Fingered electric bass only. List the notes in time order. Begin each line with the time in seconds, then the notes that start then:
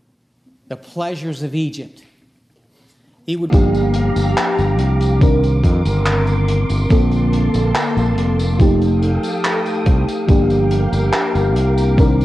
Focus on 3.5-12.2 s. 3.52 G1
4.17 G1
4.59 G1
4.79 C2
5.64 F2
5.86 G1
6.70 G1
6.90 A#1
7.55 A#1
7.97 A#1
8.17 F1
9.86 C2
10.28 G1
10.93 G1
11.35 G1
11.55 C2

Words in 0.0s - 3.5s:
The pleasures of Egypt. He would